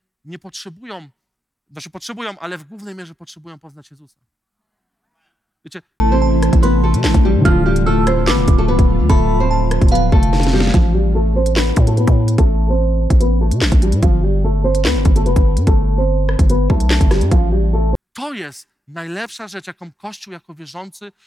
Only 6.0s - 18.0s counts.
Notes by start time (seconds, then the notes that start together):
Already playing: A1 C3 E3 A3 E4 A4 A5
6.12 C4 C5
6.22 A5
6.42 cross-stick, closed hi-hat
6.53 A1, kick, closed hi-hat
6.62 B3 B4 C6, closed hi-hat
6.84 A3 A4
6.94 C3, closed hi-hat
7.04 A1, snare, clap
7.14 A1, kick, closed hi-hat
7.25 G3 G4
7.35 A2
7.41 D3
7.45 D1 D3 F3 A3 F4 F6, kick, closed hi-hat
7.50 F4
7.66 G3 G4
7.76 closed hi-hat
7.86 A3 A4 E6
8.07 C4 C5, cross-stick, closed hi-hat
8.27 A1 B3 B4 D6, snare, clap, closed hi-hat
8.38 D1
8.48 D1, kick, closed hi-hat
8.58 A3 A4
8.68 C1 B3 B4
8.79 D1, kick, closed hi-hat
8.99 D2
9.10 D1 A3 A4 B5, kick, closed hi-hat
9.40 C4 C5
9.51 A5
9.71 cross-stick, closed hi-hat
9.82 D1, kick, closed hi-hat
9.88 B3 B4 F5, closed hi-hat
9.95 closed hi-hat
10.12 F1 A3 A4, kick
10.23 closed hi-hat
10.33 snare
10.40 snare, closed hi-hat
10.47 snare
10.53 G3 G4, snare
10.60 snare
10.67 snare
10.74 A1 F3 F4, kick, closed hi-hat
10.94 G3 G4
11.15 A3 A4
11.36 C4 C5
11.46 closed hi-hat
11.56 B3 B4, snare, clap
11.76 A2, kick, closed hi-hat
11.87 A3 A4, closed hi-hat
11.97 B3 B4, closed hi-hat
12.07 A2, kick, closed hi-hat
12.28 closed hi-hat
12.38 A1 A3 A4, kick, closed hi-hat
12.70 C4 C5
13.10 A1, kick, closed hi-hat
13.20 B3 B4, closed hi-hat
13.41 A3 A4
13.51 C3, closed hi-hat
13.61 A1, snare, clap
13.72 A1, kick, closed hi-hat
13.82 G3 G4, closed hi-hat
13.92 A2, closed hi-hat
14.03 G1 F3 F4, kick, closed hi-hat
14.23 G3 G4
14.44 A3 A4
14.64 C4 C5
14.75 closed hi-hat
14.85 D2 B3 B4, snare, clap
14.95 G1
15.05 G1, kick, closed hi-hat
15.16 A3 A4, closed hi-hat
15.26 F1 B3 B4, closed hi-hat
15.36 G1, kick, closed hi-hat
15.57 G2, closed hi-hat
15.67 G1 A3 A4, kick, closed hi-hat
15.98 C4 C5
16.29 cross-stick
16.39 G1, kick, closed hi-hat
16.49 B3 B4, closed hi-hat
16.70 B1 A3 A4, kick
16.80 closed hi-hat
16.90 snare, clap
17.01 G1, kick, closed hi-hat
17.11 G3 G4, cross-stick, snare, closed hi-hat
17.21 G2, closed hi-hat
17.31 A1 F3 F4, kick, closed hi-hat
17.52 G3 G4
17.73 A3 A4